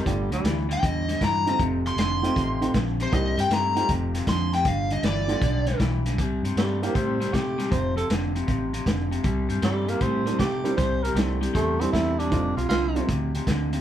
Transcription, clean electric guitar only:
X:1
M:4/4
L:1/8
Q:"Swing" 1/4=157
K:Cmix
V:1 name="Clean electric guitar" clef=bass
[G,,D,] [G,,D,] [G,,E,] [G,,D,] [G,,D,] [G,,D,] [G,,E,] [G,,D,] | [F,,C,] [F,,C,] [F,,D,] [F,,C,] [F,,C,] [F,,C,] [F,,D,] [F,,C,] | [C,G,] [C,G,] [C,A,] [C,G,] [F,,C,] [F,,C,] [F,,D,] [F,,C,] | [G,,D,] [G,,D,] [G,,E,] [G,,D,] [G,,D,] [G,,D,] [G,,E,] [G,,D,] |
[C,G,] [C,G,] [C,A,] [C,G,] [C,G,] [C,G,] [C,A,] [C,G,] | [F,,C,] [F,,C,] [F,,D,] [F,,C,] [F,,C,] [F,,C,] [F,,D,] [F,,C,] | [C,G,] [C,G,] [C,A,] [C,G,] [C,G,] [C,G,] [C,A,] [C,G,] | [C,G,] [C,G,] [C,A,] [C,G,] [C,G,] [C,G,] [C,A,] [C,G,] |
[F,,C,] [F,,C,] [F,,D,] [F,,C,] [F,,C,] [F,,C,] [F,,D,] [F,,C,] |]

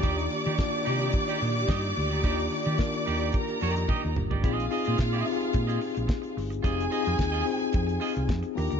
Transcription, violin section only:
X:1
M:4/4
L:1/8
Q:1/4=109
K:Fdor
V:1 name="Violin section"
[dd']8- | [dd']4 [Bb]3 z | [Ff]6- [Ff] z | [Aa]6 z [Bb] |]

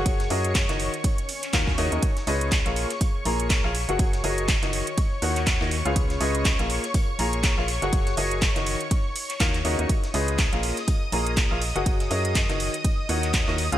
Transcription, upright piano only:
X:1
M:4/4
L:1/16
Q:"Swing 16ths" 1/4=122
K:F#
V:1 name="Upright piano"
[F,FGAcf]2 [F,FGAcd]2 z [D,DFAcd]2 z4 z [D,DFAce] z [C,DFAcd] [C,DFAcd] | z2 [C,EGBcd]2 z [A,EGAce]2 z3 [A,EGAca]3 [EGAce] z [F,FGAcf]- | [F,FGAcf]2 [F,FGAcd]2 z [D,DFAcd]2 z3 [D,DFAcf]3 [D,DFAcd] z [C,EGBce]- | [C,EGBce]2 [C,EGBcd]2 z [A,EGAce]2 z3 [A,EGAca]3 [EGAce] z [F,FGAcf]- |
[F,FGAcf]2 [F,FGAcd]2 z [D,DFAcd]2 z4 z [D,DFAce] z [C,DFAcd] [C,DFAcd] | z2 [C,EGBcd]2 z [A,EGAce]2 z3 [A,EGAca]3 [EGAce] z [F,FGAcf]- | [F,FGAcf]2 [F,FGAcd]2 z [D,DFAcd]2 z3 [D,DFAcf]3 [D,DFAcd] z [C,EGBce] |]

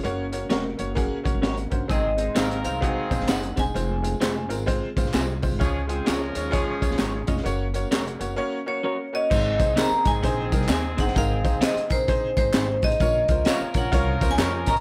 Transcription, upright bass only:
X:1
M:4/4
L:1/16
Q:"Swing" 1/4=130
K:Abmix
V:1 name="Upright bass" clef=bass
G,,,4 F,,,2 G,,,3 z G,,, A,,,3 =G,,,2 | A,,,4 A,,,2 C,,3 z B,,, A,,, G,,,2 _F,,,2 | F,,,4 F,,,2 A,,,3 z A,,, B,,, C,,3 A,,, | D,,4 D,,2 E,,3 z D,, B,,, A,,,2 F,,,2 |
G,,,4 F,,,2 G,,,2 z8 | A,,,2 C,,2 z2 A,,,2 B,,,2 C,,2 E,,2 =G,,,2 | A,,,2 C,,2 z2 B,,,4 A,,,2 A,,,2 =A,,,2 | B,,,2 D,,2 z2 B,,,2 C,,2 D,,2 F,,2 =A,,,2 |]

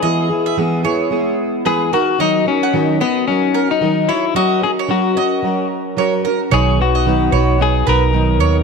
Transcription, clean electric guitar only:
X:1
M:4/4
L:1/16
Q:"Swing 16ths" 1/4=111
K:B
V:1 name="Clean electric guitar"
G6 z6 G2 F2 | D2 C4 B,2 C3 D3 E2 | F2 G2 F6 z6 | G2 F6 G2 A6 |]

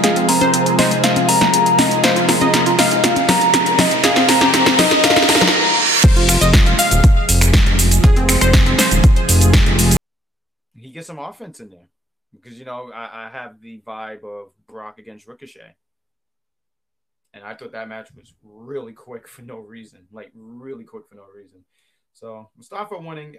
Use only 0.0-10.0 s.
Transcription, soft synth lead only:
X:1
M:4/4
L:1/8
Q:1/4=120
K:Fm
V:1 name="Soft synth lead"
f b2 e f b2 e | f b2 e f b2 e | f b2 e f b z2 | z8 |
z8 |]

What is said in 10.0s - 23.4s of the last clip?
he gets some offense in there because you know I, I have the vibe of Brock against Ricochet and I thought that match was really quick for no reason, like really quick for no reason. So Mustafa winning.